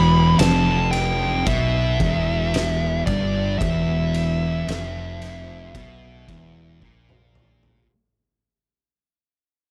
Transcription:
Already playing: E1 E2 B5
0.39 F1 F2 A5, snare, ride
0.91 G5, ride
1.47 B1 B2 E5, kick, ride
2.00 E1 E2, kick, ride
2.54 snare, ride
3.06 G1 G2 D5, kick, ride
3.58 E1 E2 E5, kick, ride
4.14 ride
4.67 F1 F2, snare, ride
5.22 ride
5.74 B1 B2, kick, ride
6.26 E1 E2, kick, ride
6.80 A#1 A#2, kick
7.09 mid tom
7.35 mid tom
7.63 floor tom

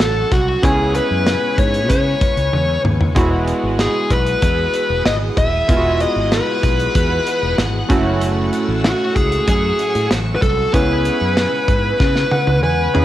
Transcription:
Already playing: F#3 A3 C#4 E4 F#4 A4 F#5 C#6
0.00 A1, snare, closed hi-hat
0.32 C2 F#4, kick, closed hi-hat
0.63 C#2 C#3 G#3 B3 C#4 E4 G#4 B4 G#5 C#6, kick, closed hi-hat
0.94 G#3 C#4 B4, closed hi-hat
1.11 F#2
1.26 snare, closed hi-hat
1.58 G#2 C#5, kick, closed hi-hat
1.74 closed hi-hat
1.88 C#3 G#3 C#5, kick, closed hi-hat
1.95 C#4
2.21 kick, closed hi-hat
2.37 C#2, closed hi-hat
2.53 E2, high tom
2.84 D#2, mid tom
3.01 floor tom
3.15 E1 E3 G#3 B3 E4 F#4 G#4 F#5 D#6, kick, closed hi-hat
3.47 B3 E4, closed hi-hat
3.63 G#1
3.79 G#4, snare, closed hi-hat
4.10 B1 B4, kick, closed hi-hat
4.27 closed hi-hat
4.40 E2 E3 B3, kick, closed hi-hat
4.47 E4
4.74 closed hi-hat
4.90 E1
5.05 G#1 D#5, snare, closed hi-hat
5.37 D#1 E5, kick, closed hi-hat
5.68 E1 E3 G#3 B3 E4 F4 F#6, kick, closed hi-hat
5.77 F#4
6.00 B3 E4 D#5, closed hi-hat
6.16 G#1
6.32 B4, snare, closed hi-hat
6.63 B1, kick, closed hi-hat
6.80 closed hi-hat
6.95 E2 E3 B3 E4, kick, closed hi-hat
7.27 closed hi-hat
7.43 E1
7.58 G#1, snare, closed hi-hat
7.89 F#1 F#3 A3 C#4 E4 F#4 C#6 E6, kick, closed hi-hat
8.21 closed hi-hat
8.53 C#4 F#4, closed hi-hat
8.68 A1
8.84 F#4, snare, closed hi-hat
9.16 C#2 G#4, kick, closed hi-hat
9.32 closed hi-hat
9.46 F#2 F#3 C#4, kick, closed hi-hat
9.53 F#4
9.79 closed hi-hat
9.95 A2, closed hi-hat
10.11 A1, snare, closed hi-hat
10.35 B4
10.42 C2 A4, kick, closed hi-hat
10.72 C#2 C#3 G#3 B3 C#4 E4 G#4 B4 G#5, kick, closed hi-hat
11.05 G#3 C#4, closed hi-hat
11.21 F#2
11.37 snare, closed hi-hat
11.68 G#2, kick, closed hi-hat
11.98 C#3 G#3, kick, snare
12.05 C#4
12.16 snare
12.31 F#5, high tom
12.47 C#2, high tom
12.63 E2 B4 G#5
12.94 D#2 B3 C#4 E4 G#4 B5, floor tom

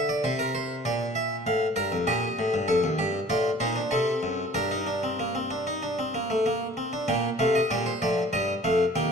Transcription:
Already playing: D3
0.09 D5
0.24 C3 C5
0.39 A#4
0.55 C5
0.85 A#2 D5
1.15 E5
1.47 A2 F5
1.76 G2 A#4
1.92 F2
2.07 A#2 G4 D#5
2.39 A2
2.54 G2
2.68 F2 A4
2.84 D#2
2.99 G2 G4
3.30 A2 F4 D5
3.60 A#2 D#4 C5
3.76 D4
3.91 C3 C4 A4
4.23 F#2
4.54 G2 D4 A#4
4.71 D#4
4.87 D4
5.03 C4
5.20 A#3
5.35 C4
5.51 D4
5.67 D#4
5.83 D4
5.99 C4
6.14 A#3
6.30 A3
6.46 A#3
6.77 C4
6.93 D4
7.08 A#2 A#3 G5
7.39 C3 A3 F5
7.55 D#5
7.71 A#2 G3 D5
7.86 C5
8.02 A2 F3 D5
8.33 G2 G3 D#5
8.64 F2 A3 F5
8.96 D#2 A#3 G5

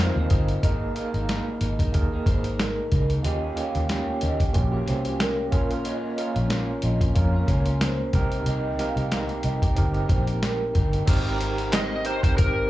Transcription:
Already playing: D#4 F4 A#4 C5 F5 G#5 C6
0.00 G#2 F3 C4 D#4
0.16 D#2 F3 C4 D#4
0.30 G1 F3 C4 D#4 D#5, kick, closed hi-hat
0.48 closed hi-hat
0.62 G#1 G#2 D#3 A#3 D#4 G#4 A#4 D#5, kick, closed hi-hat
0.94 G#2 D#3 A#3 D#4 G#4 A#4 F5, closed hi-hat
0.99 D#4
1.14 G#1 D#3 A#3 D#4, closed hi-hat
1.29 G#2 D#3 A#3 D#4, snare, closed hi-hat
1.61 G#1 G#2 D#3 A#3 D#4 D#5, closed hi-hat
1.79 D#3 A#3 D#4, kick, closed hi-hat
1.92 D#2 A#3 D#4 G#4 A#4, kick, closed hi-hat
2.12 D#3 A#3 D#4
2.26 G#1 G#2 D#3 A#3 D#4 C5, kick, closed hi-hat
2.44 D#3 A#3 D#4, closed hi-hat
2.59 A#4, snare, closed hi-hat
2.91 C#2 G#2 D#3 A#3 D#4, kick, closed hi-hat
3.10 closed hi-hat
3.23 D#2 D#3 A#3 C#4 F4 G4 D#5, closed hi-hat
3.56 D#3 A#3 C#4 F4 G4 F5, closed hi-hat
3.75 D#2 A#3 C#4 G4, closed hi-hat
3.89 D#3 A#3 C#4 G4, snare, closed hi-hat
4.21 D#2 D#3 A#3 C#4 G4 D#5, closed hi-hat
4.38 A#3 C#4 G4, kick, closed hi-hat
4.54 A#1 A#3 C#4 F4 F#4, kick, closed hi-hat
4.62 G4
4.72 A#3 C#4 G4
4.86 C2 D#3 A#3 C#4 G4 C5, closed hi-hat
5.04 A#3 C#4 G4, closed hi-hat
5.20 A#4, snare, closed hi-hat
5.51 A#1 A#2 A#3 C#4 F4 A#4, kick, closed hi-hat
5.55 F4
5.71 A#3 C#4 F4, closed hi-hat
5.84 A#2 A#3 C#4 F4 D#5, closed hi-hat
6.17 A#2 A#3 C#4 F4 A#4 F5, closed hi-hat
6.35 A#1 A#3 C#4 F4, closed hi-hat
6.50 A#2 A#3 C#4 F4, snare, closed hi-hat
6.82 A#1 A#2 A#3 C#4 F4 D#5, closed hi-hat
7.01 A#3 C#4 F4, kick, closed hi-hat
7.15 F2 A#3 C#4 F4 A#4, kick, closed hi-hat
7.33 A#3 C#4 F4
7.47 C#2 A#2 A#3 C#4 F4 C#5, kick, closed hi-hat
7.66 A#3 C#4 F4, closed hi-hat
7.81 C5, snare, closed hi-hat
8.12 C2 C3 A#3 C4 D#4 G4 A#4, kick, closed hi-hat
8.32 closed hi-hat
8.46 C2 C3 A#3 D#4 G4 D#5, closed hi-hat
8.78 C3 A#3 C4 D#4 G4 A#4 F5, snare, closed hi-hat
8.96 C2 A#3 D#4 G4, closed hi-hat
9.11 C3 A#3 D#4 G4, snare, closed hi-hat
9.29 closed hi-hat
9.43 C2 C3 A#3 D#4 G4 D#5, closed hi-hat
9.62 A#3 D#4 G4, kick, closed hi-hat
9.75 G1 C4 D#4 G4 A#4, kick, closed hi-hat
9.93 A#3 D#4 G4, closed hi-hat
10.09 A#1 C3 A#3 D#4 G4 C5, kick, closed hi-hat
10.27 A#3 D#4 G4, closed hi-hat
10.43 A#4, snare, closed hi-hat
10.74 G1 C3 A#3 D#4 G4, kick, closed hi-hat
10.93 closed hi-hat
11.06 G#1 G#3 C4 D#4 G4 A#4, kick, closed hi-hat, crash
11.40 G#3 C4 G4 A#4, closed hi-hat
11.58 C4 G4 A#4, closed hi-hat
11.72 G#3 C4 G4 A#4 D#5, snare, clap, closed hi-hat
12.04 G#3 C4 D#4 G4 A#4 C5, closed hi-hat
12.08 A#4
12.22 C4 G4 A#4 C5, kick, closed hi-hat
12.36 G#1 C4 D#4 G4 A#4, kick, closed hi-hat

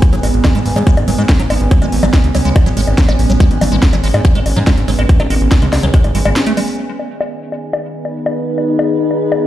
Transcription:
Already playing: B3 G#5
0.02 C#4, kick, closed hi-hat
0.13 G#1 F#3, closed hi-hat
0.23 G#1 G#3, open hi-hat, high bongo
0.34 G#1, closed hi-hat
0.44 F#3, kick, snare, closed hi-hat, high bongo
0.55 G#1 G#3, closed hi-hat
0.66 G#1, open hi-hat
0.76 G#2 F#3, closed hi-hat, high bongo
0.87 G#3, kick, closed hi-hat
0.97 G#1, closed hi-hat, high bongo
1.08 G#1 F#3, open hi-hat
1.18 G#2 G#3, closed hi-hat
1.29 kick, snare, closed hi-hat, high bongo
1.40 G#1 F#3, closed hi-hat
1.50 G#1 G#3, open hi-hat, high bongo
1.61 G#1
1.71 F#3, kick, closed hi-hat
1.82 G#1 G#3, closed hi-hat, high bongo
1.92 G#1, open hi-hat
2.03 G#1 F#3, closed hi-hat, high bongo
2.13 G#3, kick, snare, closed hi-hat
2.24 C#2, closed hi-hat
2.35 C#2 F#3, open hi-hat, high bongo
2.45 C#2 G#3, closed hi-hat
2.56 kick, closed hi-hat, high bongo
2.66 G#1 F#3, closed hi-hat
2.77 G#1 G#3, open hi-hat
2.87 G#1, closed hi-hat, high bongo
2.98 F#3, kick, snare, closed hi-hat
3.09 A1 G#3, closed hi-hat, high bongo
3.19 A1, open hi-hat
3.30 A1 F#3, closed hi-hat
3.40 G#3, kick, closed hi-hat, high bongo
3.51 G#1, closed hi-hat
3.61 G#1 F#3, open hi-hat, high bongo
3.72 G#1 G#3
3.82 kick, snare, closed hi-hat
3.93 G#1 F#3, closed hi-hat, high bongo
4.04 G#1 G#3, open hi-hat
4.14 G#2, closed hi-hat, high bongo
4.25 F#3, kick, closed hi-hat
4.35 G#1 G#3, closed hi-hat
4.46 G#1, open hi-hat, high bongo
4.56 G#2 F#3, closed hi-hat
4.67 G#3, kick, snare, closed hi-hat, high bongo
4.78 G#1, closed hi-hat
4.88 G#1 F#3, open hi-hat
4.99 G#1 G#3, closed hi-hat, high bongo
5.09 kick, closed hi-hat
5.20 G#1 F#3, closed hi-hat, high bongo
5.30 G#1 G#3, open hi-hat
5.41 G#1, closed hi-hat
5.51 F#3, kick, snare, closed hi-hat, high bongo
5.62 C#2 G#3, closed hi-hat
5.73 C#2, snare, open hi-hat, high bongo
5.83 C#2 F#3, closed hi-hat
5.94 G#3, kick, closed hi-hat
6.04 G#1, closed hi-hat, high bongo
6.15 G#1 G#3, open hi-hat
6.25 G#1 G#3, closed hi-hat, high bongo
6.36 snare, closed hi-hat
6.47 A3, closed hi-hat
6.57 G#3, open hi-hat, high bongo
6.68 open hi-hat
6.78 B3 D#4 B4
6.99 high bongo
7.04 G#4
7.21 high bongo
7.52 high bongo
7.73 high bongo
8.05 high bongo
8.26 high bongo
8.58 high bongo
8.79 high bongo
9.11 high bongo
9.32 high bongo

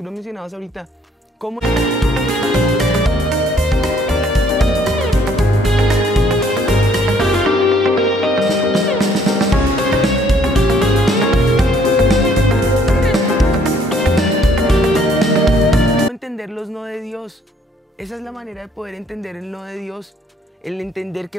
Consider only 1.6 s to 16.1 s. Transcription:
Already playing: A#1 A#2 D4 F4 G#4 A#4
1.64 C4 D4 F4 G#4 C5, closed hi-hat
1.76 D4, cross-stick, closed hi-hat
1.91 closed hi-hat
2.02 C2 D4 F4 G#4 A#4, muted clean electric guitar stroke, kick, closed hi-hat
2.16 C4, closed hi-hat
2.28 G#4, muted clean electric guitar stroke, closed hi-hat
2.42 A#3 D4 F4 G#4 C5, closed hi-hat
2.54 A#1 G3 C5, closed hi-hat
2.69 closed hi-hat
2.80 A#1 D5, muted clean electric guitar stroke, cross-stick, closed hi-hat
2.94 G#3, closed hi-hat
3.05 D#2 D#3 A#3 C4 D#4 G4 A#4 D#5, kick, closed hi-hat
3.20 closed hi-hat
3.32 D#4, closed hi-hat
3.46 closed hi-hat
3.57 D#2 C5, muted clean electric guitar stroke, closed hi-hat
3.72 C4 D#4 G4 A#4, kick, closed hi-hat
3.84 D#4, cross-stick, closed hi-hat
3.98 closed hi-hat
4.09 D#2 C4 D#4 G4 A#4 D5, muted clean electric guitar stroke, closed hi-hat
4.23 C4, closed hi-hat
4.35 kick, closed hi-hat
4.49 C4 D#4 G4 A#4, closed hi-hat
4.61 F2 A#3 D#5, kick, closed hi-hat
4.75 closed hi-hat
4.86 D#2 G3, cross-stick, closed hi-hat
5.01 muted clean electric guitar stroke, closed hi-hat
5.12 G1 C4 D#4 G4 C5, kick, closed hi-hat
5.27 G3, closed hi-hat
5.38 G#1 G#2 G#3 C4 D#4 F4 G#4, kick, closed hi-hat
5.53 closed hi-hat
5.64 G#1 G#4, muted clean electric guitar stroke, closed hi-hat
5.78 C4 D#4 F4 A#4, closed hi-hat
5.90 D#4, cross-stick, closed hi-hat
6.05 closed hi-hat
6.15 A#1 C4 D#4 F4 G#4, muted clean electric guitar stroke, kick, closed hi-hat
6.31 C4, closed hi-hat
6.42 C5, muted clean electric guitar stroke, closed hi-hat
6.55 A#3 C4 D#4 F4 G#4, closed hi-hat
6.68 G#1 G3 A#4, closed hi-hat
6.83 closed hi-hat
6.94 G#1, muted clean electric guitar stroke, cross-stick, closed hi-hat
7.08 G#3, closed hi-hat
7.18 F#1 A#3 C4 D#4 F4 G4 G#4, open hi-hat
7.34 F4, closed hi-hat
7.45 G2 C4 D#4 G4 A#4
7.72 muted clean electric guitar stroke
7.85 C4 D#4 G4 A#4
7.97 A#3 A#4
8.22 C4 D#4 G4 A#4 D#5, muted clean electric guitar stroke
8.38 G3
8.49 snare
8.62 C4 D#4 G4 A#4
8.75 F3, snare
9.00 G3, snare
9.15 muted clean electric guitar stroke, snare
9.26 C4 D#4 G4 A#4, snare
9.41 G3, snare
9.52 C#2 C#3 C#4 F4 G#4 C#5, kick, crash
9.67 closed hi-hat
9.78 C#4 F4 G#4 C5 C#5, muted clean electric guitar stroke, closed hi-hat
9.92 C2 D#4, closed hi-hat
10.04 C#4 C#5, snare
10.18 closed hi-hat
10.29 C#2, muted clean electric guitar stroke, kick, closed hi-hat
10.44 C4 C#4 F4 G#4 C#5, closed hi-hat
10.56 A#1 G4, muted clean electric guitar stroke, kick, closed hi-hat
10.70 A#3, closed hi-hat
10.81 G#1 G3 C#4 F4 G#4 C5, closed hi-hat
10.96 closed hi-hat
11.07 A#4, muted clean electric guitar stroke, snare
11.22 G#3 C#4 F4 G#4 C#5, closed hi-hat
11.33 E1 A#3, kick, open hi-hat
11.47 closed hi-hat
11.59 F1 C4 F4 G#4 C5, kick, closed hi-hat
11.74 closed hi-hat
11.84 C4 F4 G#4 C5, muted clean electric guitar stroke, closed hi-hat
11.99 G1 A#3, closed hi-hat
12.11 C4, snare
12.25 closed hi-hat
12.36 G#1, muted clean electric guitar stroke, closed hi-hat
12.50 A#3 C4 F4 G#4 A#4, closed hi-hat
12.62 G1, closed hi-hat
12.76 closed hi-hat
12.88 F1 G#3 C4 F4 G#4 C5, kick, closed hi-hat
13.02 closed hi-hat
13.14 G3, snare
13.28 C4 F4 G#4 C5, muted clean electric guitar stroke, closed hi-hat
13.40 D#2 D#3 A#3 D#4 G4 A#4, kick, open hi-hat
13.54 G3, closed hi-hat
13.66 D#4, closed hi-hat
13.80 closed hi-hat
13.92 A#3 D#4 G4 A#4 C5, muted clean electric guitar stroke, closed hi-hat
14.06 F2 C4, closed hi-hat
14.17 D#4 D5, snare
14.32 closed hi-hat
14.43 D#2, muted clean electric guitar stroke, kick, closed hi-hat
14.58 A#3 C4 D#4 F#4 A#4, closed hi-hat
14.65 G4
14.70 F2 G4, muted clean electric guitar stroke, kick, closed hi-hat
14.84 A#3, closed hi-hat
14.95 D#2 F3 A#3 D#4 G4 A#4 D#5, closed hi-hat
15.10 closed hi-hat
15.21 D#5, muted clean electric guitar stroke, snare
15.35 G3 A#3 D#4 G4 A#4, closed hi-hat
15.47 A1 A#3, kick, open hi-hat
15.61 closed hi-hat
15.73 A#1 A#2 A#3 D4 F4 A#4 D5, kick, closed hi-hat
15.88 closed hi-hat
15.99 A#3 D4 F4 G4, muted clean electric guitar stroke, closed hi-hat

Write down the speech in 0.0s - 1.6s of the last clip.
lo mencionabas ahorita. ¿Cómo